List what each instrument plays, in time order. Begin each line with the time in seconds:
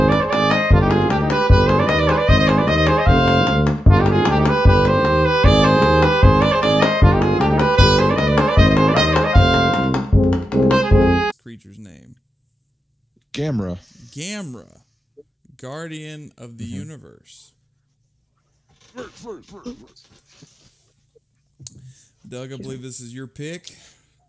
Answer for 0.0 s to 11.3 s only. Already playing: tuba G#1, flugelhorn G#4, trumpet C5
0.03 davul high
0.09 trumpet D5, davul high
0.13 flugelhorn B4
0.21 flugelhorn G#4, trumpet C5, davul high
0.26 flugelhorn G#4, trumpet C5
0.30 tuba G#1, flugelhorn G#4, trumpet D5, davul high
0.43 davul high
0.50 flugelhorn C5, trumpet D#5, davul high
0.70 tuba G1, flugelhorn D4, trumpet F4, davul low
0.81 flugelhorn D#4, trumpet G4, davul high
0.90 flugelhorn F4, trumpet G#4, davul high
1.02 davul high
1.10 tuba D2, flugelhorn D4, trumpet G4, davul high
1.20 flugelhorn D#4, trumpet G4, davul high
1.30 flugelhorn G4, trumpet B4, davul high
1.40 davul high
1.49 tuba G1, flugelhorn G4, trumpet B4, davul low
1.61 davul high
1.67 flugelhorn G#4, trumpet C5, davul high
1.79 flugelhorn B4, trumpet D5, davul high
1.87 tuba D#2, flugelhorn B4, trumpet D#5, davul high
1.99 flugelhorn B4, trumpet D5, davul high
2.08 flugelhorn G4 G#4, trumpet B4 C5, davul high
2.13 flugelhorn G#4, trumpet C5
2.17 flugelhorn B4, trumpet D5, davul high
2.28 tuba G#1, flugelhorn C5, trumpet D#5, davul low
2.38 flugelhorn C5, trumpet D#5, davul high
2.46 flugelhorn G#4, trumpet C5, davul high
2.57 flugelhorn B4, trumpet D5, davul high
2.67 tuba D#2, flugelhorn C5, trumpet D#5, davul high
2.77 flugelhorn C5, trumpet D#5, davul high
2.87 flugelhorn G#4, trumpet C5, davul high
2.98 flugelhorn C5, trumpet D#5
3.06 tuba F1, flugelhorn C5, trumpet F5, davul low
3.17 davul high
3.28 davul high
3.38 davul high
3.47 tuba D2, davul high
3.67 davul high
3.78 davul high
3.86 tuba G1, flugelhorn D4, trumpet F4, davul low
3.97 flugelhorn D#4, trumpet G4, davul high
4.06 flugelhorn F4, davul high
4.10 trumpet G#4
4.16 davul high
4.25 tuba D2, flugelhorn D4, davul high
4.30 trumpet G4
4.37 flugelhorn D#4, trumpet G4, davul high
4.45 flugelhorn G4, trumpet B4, davul high
4.57 davul high
4.65 tuba G1, flugelhorn G4, trumpet B4, davul low
4.75 davul high
4.85 flugelhorn G4, trumpet C5, davul high
4.95 davul high
5.05 tuba D#2, davul high
5.16 davul high
5.25 flugelhorn G4, trumpet B4
5.34 davul high
5.44 tuba G#1, flugelhorn G#4, trumpet D5, davul low
5.55 davul high
5.64 flugelhorn G#4, trumpet C5, davul high
5.74 davul high
5.82 tuba D#2, davul high
5.92 davul high
6.02 flugelhorn G4, trumpet B4, davul high
6.22 tuba G#1, flugelhorn G#4, trumpet C5, davul low
6.41 flugelhorn B4, trumpet D5, davul high
6.52 flugelhorn G#4, trumpet C5, davul high
6.62 tuba G#1, flugelhorn G#4, trumpet D5, davul high
6.73 davul high
6.80 flugelhorn C5, trumpet D#5, davul high
7.01 tuba G1, flugelhorn D4, trumpet F4, davul low
7.12 flugelhorn D#4, trumpet G4, davul high
7.21 flugelhorn F4, trumpet G#4, davul high
7.32 davul high
7.40 tuba D2, flugelhorn D4, trumpet G4, davul high
7.49 flugelhorn D#4, trumpet G4, davul high
7.58 flugelhorn G4, trumpet B4, davul high
7.70 davul high
7.77 tuba G1, flugelhorn G4, trumpet B4, davul low
7.89 davul high
7.98 flugelhorn G#4, trumpet C5, davul high
8.09 flugelhorn B4, trumpet D5, davul high
8.16 tuba D2, flugelhorn B4, trumpet D#5, davul high
8.27 flugelhorn B4, trumpet D5
8.38 flugelhorn G#4, trumpet C5, davul high
8.48 flugelhorn B4, trumpet D5, davul high
8.57 tuba G#1, flugelhorn C5, trumpet D#5, davul low
8.68 flugelhorn C5, trumpet D#5, davul high
8.76 flugelhorn G#4, trumpet C5, davul high
8.87 flugelhorn B4, trumpet D5, davul high
8.94 flugelhorn C5 D5, trumpet D#5 F5, davul high
8.98 tuba D#2
9.06 flugelhorn C5, trumpet D#5, davul high
9.13 flugelhorn G#4, trumpet C5, davul high
9.24 flugelhorn C5, trumpet D#5, davul high
9.34 tuba F1, flugelhorn C5, trumpet F5, davul low
9.54 davul high
9.65 davul high
9.74 tuba C2, davul high
9.84 davul high
9.94 davul high
10.04 davul high
10.13 tuba F2, euphonium G#3, french horn C4, davul low
10.24 davul high
10.33 davul high
10.43 davul high
10.52 tuba C2, euphonium G#3, french horn C4, davul high
10.63 davul high
10.71 trumpet C5, davul high
10.83 trumpet G#4
10.90 tuba F2, euphonium G#3, french horn C4, trumpet G#4, davul low
11.02 davul high
11.21 davul high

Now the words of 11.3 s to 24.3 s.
creature's name? Gamra. Gamra. Guardian of the mm-hmm. universe. Doug, I believe this is your pick.